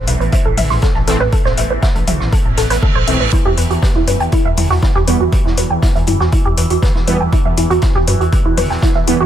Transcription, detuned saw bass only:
0, 0, Header, 1, 2, 480
1, 0, Start_track
1, 0, Key_signature, 1, "minor"
1, 0, Tempo, 500000
1, 1272, Time_signature, 4, 2, 24, 8
1, 8882, End_track
2, 0, Start_track
2, 0, Title_t, "Detuned saw bass"
2, 0, Program_c, 0, 39
2, 71, Note_on_c, 0, 35, 98
2, 146, Note_off_c, 0, 35, 0
2, 194, Note_on_c, 0, 33, 89
2, 266, Note_off_c, 0, 33, 0
2, 434, Note_on_c, 0, 33, 83
2, 506, Note_off_c, 0, 33, 0
2, 551, Note_on_c, 0, 33, 102
2, 626, Note_off_c, 0, 33, 0
2, 674, Note_on_c, 0, 33, 91
2, 745, Note_off_c, 0, 33, 0
2, 914, Note_on_c, 0, 33, 84
2, 986, Note_off_c, 0, 33, 0
2, 1032, Note_on_c, 0, 33, 99
2, 1106, Note_off_c, 0, 33, 0
2, 1155, Note_on_c, 0, 33, 95
2, 1226, Note_off_c, 0, 33, 0
2, 1395, Note_on_c, 0, 33, 90
2, 1466, Note_off_c, 0, 33, 0
2, 1512, Note_on_c, 0, 33, 99
2, 1587, Note_off_c, 0, 33, 0
2, 1636, Note_on_c, 0, 33, 91
2, 1706, Note_off_c, 0, 33, 0
2, 1876, Note_on_c, 0, 33, 87
2, 1947, Note_off_c, 0, 33, 0
2, 1993, Note_on_c, 0, 35, 97
2, 2067, Note_off_c, 0, 35, 0
2, 2116, Note_on_c, 0, 33, 86
2, 2186, Note_off_c, 0, 33, 0
2, 2356, Note_on_c, 0, 33, 81
2, 2426, Note_off_c, 0, 33, 0
2, 2473, Note_on_c, 0, 33, 96
2, 2547, Note_off_c, 0, 33, 0
2, 2596, Note_on_c, 0, 33, 92
2, 2666, Note_off_c, 0, 33, 0
2, 2836, Note_on_c, 0, 33, 84
2, 2906, Note_off_c, 0, 33, 0
2, 2952, Note_on_c, 0, 35, 97
2, 3027, Note_off_c, 0, 35, 0
2, 3076, Note_on_c, 0, 33, 90
2, 3147, Note_off_c, 0, 33, 0
2, 3316, Note_on_c, 0, 40, 88
2, 3386, Note_off_c, 0, 40, 0
2, 3433, Note_on_c, 0, 40, 103
2, 3507, Note_off_c, 0, 40, 0
2, 3556, Note_on_c, 0, 40, 92
2, 3626, Note_off_c, 0, 40, 0
2, 3796, Note_on_c, 0, 40, 87
2, 3866, Note_off_c, 0, 40, 0
2, 3912, Note_on_c, 0, 42, 98
2, 3987, Note_off_c, 0, 42, 0
2, 4036, Note_on_c, 0, 40, 90
2, 4106, Note_off_c, 0, 40, 0
2, 4276, Note_on_c, 0, 40, 84
2, 4346, Note_off_c, 0, 40, 0
2, 4392, Note_on_c, 0, 40, 96
2, 4467, Note_off_c, 0, 40, 0
2, 4516, Note_on_c, 0, 40, 94
2, 4586, Note_off_c, 0, 40, 0
2, 4756, Note_on_c, 0, 40, 85
2, 4826, Note_off_c, 0, 40, 0
2, 4874, Note_on_c, 0, 40, 95
2, 4948, Note_off_c, 0, 40, 0
2, 4996, Note_on_c, 0, 40, 90
2, 5067, Note_off_c, 0, 40, 0
2, 5236, Note_on_c, 0, 40, 88
2, 5307, Note_off_c, 0, 40, 0
2, 5352, Note_on_c, 0, 40, 101
2, 5427, Note_off_c, 0, 40, 0
2, 5476, Note_on_c, 0, 40, 89
2, 5547, Note_off_c, 0, 40, 0
2, 5716, Note_on_c, 0, 40, 90
2, 5786, Note_off_c, 0, 40, 0
2, 5833, Note_on_c, 0, 42, 96
2, 5907, Note_off_c, 0, 42, 0
2, 5956, Note_on_c, 0, 40, 93
2, 6026, Note_off_c, 0, 40, 0
2, 6196, Note_on_c, 0, 40, 82
2, 6266, Note_off_c, 0, 40, 0
2, 6312, Note_on_c, 0, 40, 98
2, 6387, Note_off_c, 0, 40, 0
2, 6436, Note_on_c, 0, 40, 90
2, 6506, Note_off_c, 0, 40, 0
2, 6676, Note_on_c, 0, 40, 83
2, 6746, Note_off_c, 0, 40, 0
2, 6792, Note_on_c, 0, 40, 100
2, 6867, Note_off_c, 0, 40, 0
2, 6916, Note_on_c, 0, 40, 93
2, 6986, Note_off_c, 0, 40, 0
2, 7156, Note_on_c, 0, 40, 90
2, 7226, Note_off_c, 0, 40, 0
2, 7273, Note_on_c, 0, 40, 95
2, 7347, Note_off_c, 0, 40, 0
2, 7396, Note_on_c, 0, 40, 94
2, 7466, Note_off_c, 0, 40, 0
2, 7636, Note_on_c, 0, 40, 87
2, 7706, Note_off_c, 0, 40, 0
2, 7752, Note_on_c, 0, 42, 99
2, 7827, Note_off_c, 0, 42, 0
2, 7875, Note_on_c, 0, 40, 86
2, 7946, Note_off_c, 0, 40, 0
2, 8115, Note_on_c, 0, 40, 86
2, 8186, Note_off_c, 0, 40, 0
2, 8233, Note_on_c, 0, 40, 103
2, 8307, Note_off_c, 0, 40, 0
2, 8356, Note_on_c, 0, 40, 93
2, 8426, Note_off_c, 0, 40, 0
2, 8596, Note_on_c, 0, 40, 82
2, 8666, Note_off_c, 0, 40, 0
2, 8713, Note_on_c, 0, 40, 99
2, 8787, Note_off_c, 0, 40, 0
2, 8837, Note_on_c, 0, 40, 93
2, 8882, Note_off_c, 0, 40, 0
2, 8882, End_track
0, 0, End_of_file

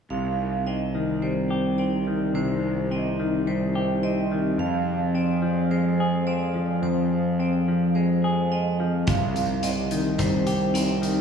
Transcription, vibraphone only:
0, 0, Header, 1, 2, 480
1, 0, Start_track
1, 0, Key_signature, -3, "minor"
1, 0, Tempo, 560224
1, 92, Time_signature, 4, 2, 24, 8
1, 9597, End_track
2, 0, Start_track
2, 0, Title_t, "Vibraphone"
2, 0, Program_c, 0, 11
2, 88, Note_on_c, 0, 77, 53
2, 570, Note_on_c, 0, 75, 47
2, 571, Note_off_c, 0, 77, 0
2, 1048, Note_on_c, 0, 72, 55
2, 1052, Note_off_c, 0, 75, 0
2, 1527, Note_on_c, 0, 74, 51
2, 1532, Note_off_c, 0, 72, 0
2, 2012, Note_off_c, 0, 74, 0
2, 2013, Note_on_c, 0, 72, 55
2, 2495, Note_off_c, 0, 72, 0
2, 2498, Note_on_c, 0, 75, 49
2, 2976, Note_on_c, 0, 72, 56
2, 2978, Note_off_c, 0, 75, 0
2, 3455, Note_on_c, 0, 75, 59
2, 3457, Note_off_c, 0, 72, 0
2, 3935, Note_on_c, 0, 77, 55
2, 3936, Note_off_c, 0, 75, 0
2, 4413, Note_on_c, 0, 74, 56
2, 4416, Note_off_c, 0, 77, 0
2, 4894, Note_on_c, 0, 72, 63
2, 4895, Note_off_c, 0, 74, 0
2, 5370, Note_on_c, 0, 74, 57
2, 5375, Note_off_c, 0, 72, 0
2, 5850, Note_on_c, 0, 72, 57
2, 5853, Note_off_c, 0, 74, 0
2, 6332, Note_off_c, 0, 72, 0
2, 6339, Note_on_c, 0, 74, 52
2, 6813, Note_on_c, 0, 72, 55
2, 6816, Note_off_c, 0, 74, 0
2, 7293, Note_off_c, 0, 72, 0
2, 7297, Note_on_c, 0, 75, 56
2, 7775, Note_off_c, 0, 75, 0
2, 7778, Note_on_c, 0, 77, 56
2, 8248, Note_on_c, 0, 75, 49
2, 8254, Note_off_c, 0, 77, 0
2, 8726, Note_on_c, 0, 72, 62
2, 8729, Note_off_c, 0, 75, 0
2, 9203, Note_on_c, 0, 74, 55
2, 9207, Note_off_c, 0, 72, 0
2, 9597, Note_off_c, 0, 74, 0
2, 9597, End_track
0, 0, End_of_file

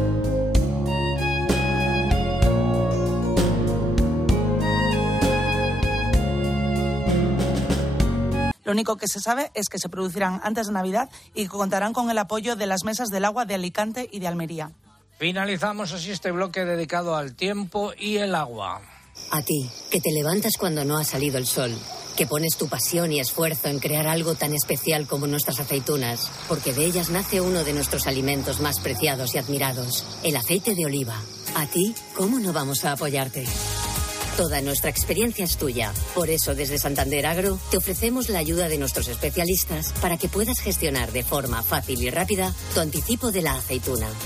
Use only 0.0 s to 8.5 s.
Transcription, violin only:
0, 0, Header, 1, 2, 480
1, 0, Start_track
1, 0, Key_signature, -5, "major"
1, 0, Tempo, 621118
1, 428, Time_signature, 6, 3, 24, 8
1, 6580, End_track
2, 0, Start_track
2, 0, Title_t, "Violin"
2, 0, Program_c, 0, 40
2, 674, Note_on_c, 0, 82, 87
2, 896, Note_off_c, 0, 82, 0
2, 912, Note_on_c, 0, 80, 87
2, 1135, Note_off_c, 0, 80, 0
2, 1154, Note_on_c, 0, 80, 97
2, 1634, Note_on_c, 0, 77, 83
2, 1645, Note_off_c, 0, 80, 0
2, 1888, Note_on_c, 0, 73, 77
2, 1899, Note_off_c, 0, 77, 0
2, 2422, Note_off_c, 0, 73, 0
2, 3573, Note_on_c, 0, 82, 94
2, 3804, Note_on_c, 0, 80, 99
2, 3816, Note_off_c, 0, 82, 0
2, 4509, Note_off_c, 0, 80, 0
2, 4514, Note_on_c, 0, 80, 82
2, 4731, Note_off_c, 0, 80, 0
2, 4765, Note_on_c, 0, 77, 86
2, 5924, Note_off_c, 0, 77, 0
2, 6452, Note_on_c, 0, 80, 88
2, 6580, Note_off_c, 0, 80, 0
2, 6580, End_track
0, 0, End_of_file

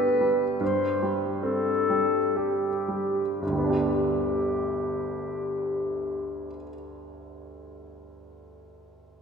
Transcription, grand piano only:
0, 0, Header, 1, 2, 480
1, 0, Start_track
1, 0, Key_signature, 1, "major"
1, 0, Tempo, 817439
1, 357, Time_signature, 3, 2, 24, 8
1, 845, Tempo, 928793
1, 1325, Tempo, 1050788
1, 1805, Tempo, 977199
1, 4651, End_track
2, 0, Start_track
2, 0, Title_t, "Grand piano"
2, 0, Program_c, 0, 0
2, 0, Control_c, 0, 64, 127
2, 0, Note_on_c, 0, 43, 40
2, 0, Note_on_c, 0, 55, 34
2, 0, Note_on_c, 0, 59, 37
2, 0, Note_on_c, 0, 67, 35
2, 122, Note_off_c, 0, 55, 0
2, 122, Note_on_c, 0, 55, 29
2, 259, Note_off_c, 0, 67, 0
2, 331, Note_off_c, 0, 43, 0
2, 355, Note_on_c, 0, 43, 38
2, 357, Note_off_c, 0, 55, 0
2, 370, Control_c, 0, 64, 0
2, 373, Note_off_c, 0, 59, 0
2, 485, Control_c, 0, 64, 127
2, 602, Note_on_c, 0, 55, 28
2, 841, Note_on_c, 0, 60, 32
2, 983, Note_off_c, 0, 55, 0
2, 1082, Note_on_c, 0, 55, 31
2, 1221, Note_off_c, 0, 60, 0
2, 1323, Note_on_c, 0, 67, 27
2, 1469, Note_off_c, 0, 55, 0
2, 1560, Note_on_c, 0, 55, 22
2, 1711, Note_off_c, 0, 67, 0
2, 1786, Note_off_c, 0, 43, 0
2, 1802, Note_off_c, 0, 55, 0
2, 1805, Note_on_c, 0, 31, 27
2, 1815, Control_c, 0, 64, 0
2, 1830, Note_on_c, 0, 38, 23
2, 1858, Note_on_c, 0, 55, 22
2, 1885, Note_on_c, 0, 59, 24
2, 1914, Note_on_c, 0, 62, 23
2, 1945, Control_c, 0, 64, 127
2, 1945, Note_on_c, 0, 67, 24
2, 3296, Note_off_c, 0, 31, 0
2, 3320, Note_off_c, 0, 38, 0
2, 3349, Note_off_c, 0, 55, 0
2, 3376, Note_off_c, 0, 59, 0
2, 3405, Note_off_c, 0, 62, 0
2, 3435, Note_off_c, 0, 67, 0
2, 4651, End_track
0, 0, End_of_file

